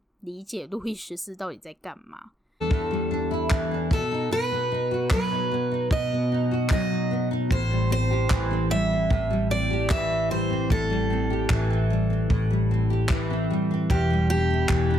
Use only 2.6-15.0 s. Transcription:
Already playing: E3 G3 D4 E4 A4
2.70 E2, kick
2.91 G3
3.11 D4
3.31 E4
3.51 E3, kick, clap
3.71 D4
3.91 B2 A4, kick
4.11 D#4
4.31 B2 B4
4.51 B3
4.72 D#4
4.91 F#4
5.11 F#3 B4, kick, clap
5.32 D#4
5.51 B3
5.71 D#4
5.91 B2 D#5, kick
6.12 B3
6.32 D#4
6.51 F#4
6.70 F#3 D#5, kick, clap
6.91 D#4
7.11 B3
7.31 D#4
7.50 A1 A2 C5, kick
7.71 G3
7.90 C4 C5
8.11 G4
8.30 A1 E3, kick, clap
8.51 C4
8.70 G3 E5
8.90 C4
9.10 A1 A2, kick
9.30 G3
9.50 C4 D5
9.70 G4
9.90 E3 E5, kick, clap
10.10 C4
10.30 G3 C5
10.50 C4
10.70 A1 A2 A4, kick
10.90 G3
11.10 C4
11.30 G4
11.50 A1 E3, kick, clap
11.70 C4
11.90 G3
12.10 C4
12.30 A1 A2, kick
12.51 G3
12.71 C4
12.90 G4
13.09 E3, kick, clap
13.30 C4
13.51 G3
13.71 C4
13.89 E1 E2 G4, kick
14.10 G3
14.30 D4 G4
14.50 E4
14.69 E1 E3, kick, clap
14.90 D4

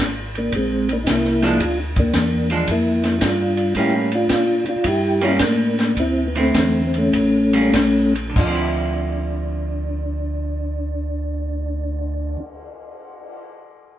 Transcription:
0.00 G#1
0.35 A#3 D4, ride
0.52 A#1 G#3, kick, ride
0.56 C4
0.89 D4, ride
0.93 A#3
1.04 C2 D#4, kick, snare, hi-hat pedal, ride
1.11 A#3 E4
1.25 snare
1.42 F3 G#3 D4, snare, ride
1.60 D2 D4 F4, kick, ride
1.96 A#3 D4, kick, ride
2.13 E2, kick, snare, hi-hat pedal, ride
2.50 F3 G#3 D4, ride
2.67 F2 E4, kick, ride
2.72 A#3
3.04 snare, ride
3.19 G2 E4, kick, snare, hi-hat pedal, ride
3.24 D4 F4
3.57 ride
3.75 A2 G3 A#3 C#4, kick, ride
3.79 E4 G4
4.12 D4 F4, ride
4.29 A#2, kick, snare, hi-hat pedal, ride
4.66 A#2 D4 F4, ride
4.84 G2 E4, kick, ride
4.88 G4
5.21 G3 A#3 C#4 E4, ride
5.39 A2 A#3, kick, snare, hi-hat pedal, ride
5.43 D4
5.78 snare, ride
5.97 D2 C4 E4, kick, ride
6.27 B3
6.35 D3 A3 C4 E4, ride
6.39 C4
6.54 E2, kick, snare, hi-hat pedal, ride
6.87 C4
6.94 ride
6.98 A3 C#4
7.13 A1, kick, ride
7.53 G3 A#3 C#4, ride
7.73 A#1, kick, snare, hi-hat pedal, ride
8.15 ride
8.30 D3
8.36 D2 F3 D4, kick, crash
8.47 C4
8.55 E4
8.79 cymbal swell

